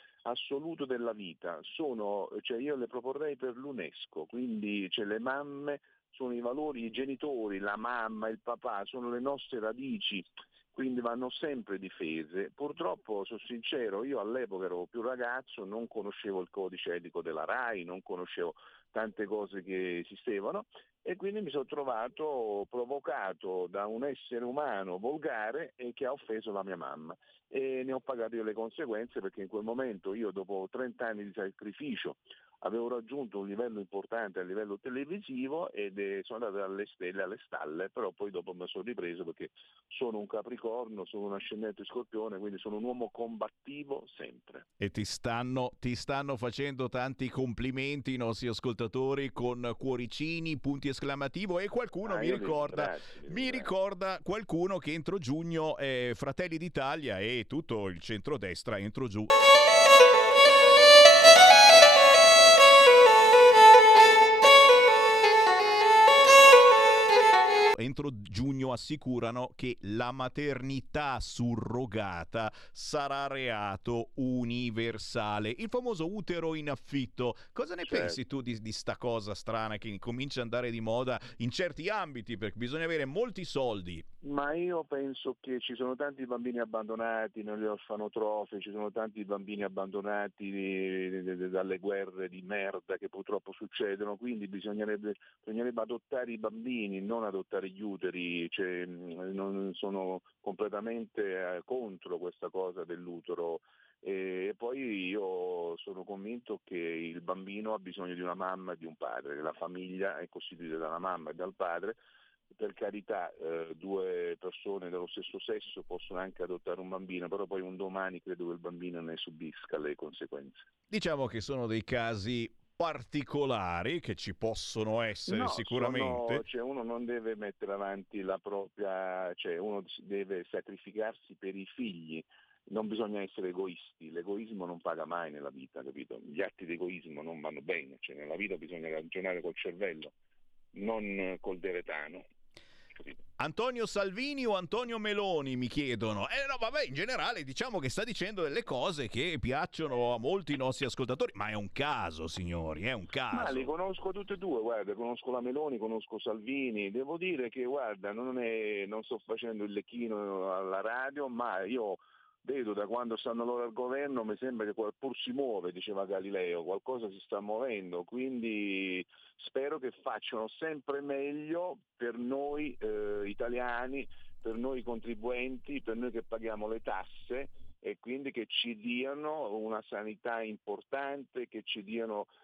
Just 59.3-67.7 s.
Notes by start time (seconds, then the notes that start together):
Already playing: C#5
59.42 C#5
59.55 D5
59.67 E5
59.86 C#5
59.99 B4
60.13 A4
60.33 C#5
60.45 D5
60.49 C#5
60.62 B4 C#5
60.77 D5
61.05 E5
61.24 E5
61.37 F#5
61.50 G#5
61.69 E5
61.82 D5
61.96 C#5
62.14 E5
62.59 C#5
62.86 B4
63.06 A4
63.33 B4
63.53 A4
63.74 B4
63.79 A4
63.95 G#4 A4
64.43 C#5
64.69 B4
64.88 A4
65.24 G#4
65.32 A4
65.47 F#4
65.60 G#4
65.81 A4
66.08 C#5
66.26 C#5
66.53 B4
66.72 A4
67.10 G#4
67.16 B4
67.20 A4
67.33 F#4
67.47 G#4
67.66 A4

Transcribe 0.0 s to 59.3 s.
assoluto della vita, sono, cioè io le proporrei per l'UNESCO, quindi cioè le mamme sono i valori, i genitori, la mamma, il papà, sono le nostre radici quindi vanno sempre difese. Purtroppo, sono sincero, io all'epoca ero più ragazzo, non conoscevo il codice etico della RAI, non conoscevo tante cose che esistevano e quindi mi sono trovato provocato da un essere umano volgare e che ha offeso la mia mamma e ne ho pagato io le conseguenze perché in quel momento io dopo 30 anni di sacrificio avevo raggiunto un livello importante a livello televisivo ed è, sono andato dalle stelle alle stalle, però poi dopo mi sono ripreso perché sono un capricorno, sono un ascendente scorpione, quindi sono un uomo combattivo sempre. E ti stanno, ti stanno facendo tanti complimenti i nostri ascoltatori con cuoricini, punti esclamativo e qualcuno ah, mi, ricorda, mi ricorda qualcuno che entro giugno eh, Fratelli d'Italia e tutto il centrodestra entro, giu,